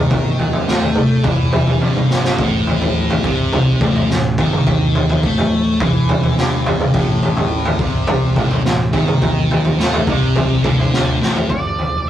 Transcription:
0.00 0.64 D#2 medium
0.00 0.67 D#3 loud
0.11 kick medium
0.11 floor tom medium
0.39 floor tom medium
0.53 floor tom medium
0.68 1.21 A2 medium
0.68 1.24 A3 loud
0.68 snare medium
0.81 floor tom medium
0.95 mid tom medium
1.24 1.77 E2 medium
1.24 1.81 E3 medium
1.24 kick loud
1.24 floor tom medium
1.24 mid tom medium
1.52 floor tom medium
1.52 mid tom medium
1.67 floor tom medium
1.81 2.35 G1 medium
1.81 2.38 G2 medium
1.81 high tom medium
1.96 mid tom medium
2.11 snare medium
2.25 snare medium
2.38 3.20 A1 medium
2.38 3.23 A2 medium
2.38 kick loud
2.38 floor tom medium
2.67 floor tom medium
2.81 floor tom medium
3.10 floor tom medium
3.24 3.77 C2 medium
3.24 3.80 C3 medium
3.24 kick loud
3.53 floor tom medium
3.53 mid tom medium
3.81 4.07 A1 medium
3.81 4.09 A2 medium
3.81 kick loud
3.81 floor tom medium
3.81 mid tom medium
3.95 floor tom medium
4.09 4.36 A1 medium
4.09 4.33 A2 medium
4.09 snare medium
4.38 5.19 D#2 medium
4.38 5.23 D#3 loud
4.38 kick loud
4.38 floor tom medium
4.53 mid tom medium
4.67 kick loud
4.67 floor tom medium
4.95 floor tom medium
5.10 floor tom medium
5.23 5.76 A2 loud
5.23 5.80 A3 medium
5.23 kick loud
5.38 floor tom medium
5.80 6.33 E2 loud
5.80 6.37 E3 loud
5.80 kick loud
5.80 floor tom medium
5.80 mid tom medium
6.09 floor tom medium
6.09 mid tom medium
6.23 floor tom medium
6.37 6.90 G1 medium
6.37 6.94 G2 loud
6.37 snare medium
6.66 floor tom medium
6.80 mid tom medium
6.94 7.76 A1 medium
6.94 7.78 A2 medium
6.94 kick loud
6.94 floor tom medium
7.23 floor tom medium
7.37 floor tom medium
7.65 floor tom medium
7.79 8.32 C2 medium
7.79 8.35 C3 loud
7.79 kick loud
8.07 floor tom medium
8.07 mid tom medium
8.36 8.63 A1 medium
8.36 8.63 A2 medium
8.36 kick loud
8.36 floor tom medium
8.36 mid tom medium
8.51 floor tom medium
8.64 8.91 A1 medium
8.64 8.87 A2 medium
8.64 snare medium
8.93 9.75 D#2 loud
8.93 9.78 D#3 medium
8.93 kick loud
8.93 floor tom medium
9.08 mid tom medium
9.22 kick loud
9.22 floor tom medium
9.51 floor tom medium
9.65 floor tom medium
9.78 10.05 A2 medium
9.78 10.06 A3 medium
9.78 snare medium
9.93 floor tom medium
10.07 10.60 C2 medium
10.07 10.63 C3 medium
10.07 kick loud
10.07 mid tom medium
10.36 floor tom medium
10.36 mid tom medium
10.63 11.17 D2 medium
10.63 11.20 D3 medium
10.63 kick loud
10.63 floor tom medium
10.63 mid tom medium
10.79 floor tom medium
10.94 snare medium
11.21 11.48 A1 medium
11.21 11.49 A2 medium
11.21 snare medium
11.36 floor tom medium
11.50 11.90 G1 medium
11.50 12.09 D5 medium
11.50 kick medium
11.50 floor tom medium
11.79 floor tom medium
11.93 12.10 F1 medium

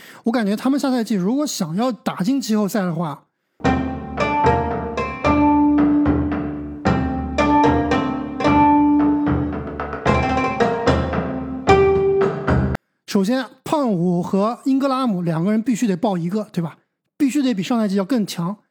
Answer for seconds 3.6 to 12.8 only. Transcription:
3.64 4.29 D2 medium
3.64 4.15 C4 medium
3.64 frame drum medium
3.64 tombak dum medium
3.92 tombak ka soft
4.17 4.47 D4 medium
4.17 tombak tek medium
4.17 frame drum medium
4.44 5.09 D2 medium
4.44 5.01 A#3 medium
4.44 frame drum medium
4.44 tombak dum medium
4.71 tombak tek soft
4.71 frame drum medium
4.97 5.24 C4 medium
4.97 tombak ka soft
5.24 5.90 D2 medium
5.24 6.02 D4 medium
5.24 frame drum medium
5.24 tombak dum medium
5.53 tombak ka soft
5.78 tombak tek medium
5.78 frame drum medium
6.05 6.70 D2 medium
6.05 frame drum medium
6.05 tombak dum medium
6.32 tombak tek medium
6.32 frame drum medium
6.60 tombak ka soft
6.85 7.51 D2 medium
6.85 7.42 C4 medium
6.85 frame drum medium
6.85 tombak dum medium
7.13 tombak ka soft
7.38 7.67 D4 medium
7.38 tombak tek medium
7.38 frame drum medium
7.64 8.31 D2 medium
7.64 7.91 A#3 medium
7.64 frame drum medium
7.64 tombak dum medium
7.91 8.39 C4 medium
7.91 tombak tek medium
7.91 frame drum medium
8.21 tombak ka soft
8.40 8.44 C4 medium
8.44 9.11 D2 medium
8.44 9.49 D4 medium
8.44 frame drum medium
8.44 tombak dum medium
8.74 tombak ka soft
8.99 tombak tek medium
8.99 frame drum medium
9.26 9.91 D2 medium
9.26 frame drum medium
9.26 tombak dum medium
9.53 tombak tek soft
9.53 frame drum medium
9.67 tombak ka medium
9.80 tombak tek medium
9.93 tombak ka medium
10.06 10.72 D2 medium
10.06 10.13 C4 medium
10.06 riq medium
10.06 frame drum loud
10.06 tombak dum medium
10.14 10.21 C4 medium
10.23 10.28 C4 medium
10.29 10.36 C4 medium
10.34 10.43 C4 medium
10.34 riq soft
10.34 tombak ka soft
10.44 10.52 C4 medium
10.60 10.87 A#3 medium
10.60 riq soft
10.60 tombak tek medium
10.60 frame drum medium
10.86 11.52 D2 medium
10.86 11.70 C4 medium
10.86 riq medium
10.86 frame drum medium
10.86 tombak dum loud
11.13 tombak tek medium
11.13 frame drum medium
11.67 11.89 D3 medium
11.67 12.24 G4 loud
11.67 riq medium
11.67 frame drum medium
11.67 tombak dum medium
11.95 12.38 D3 medium
11.95 riq soft
11.95 tombak ka soft
12.21 riq soft
12.21 tombak tek medium
12.21 frame drum medium
12.47 12.75 C2 medium
12.47 riq medium
12.47 frame drum medium
12.47 tombak dum loud

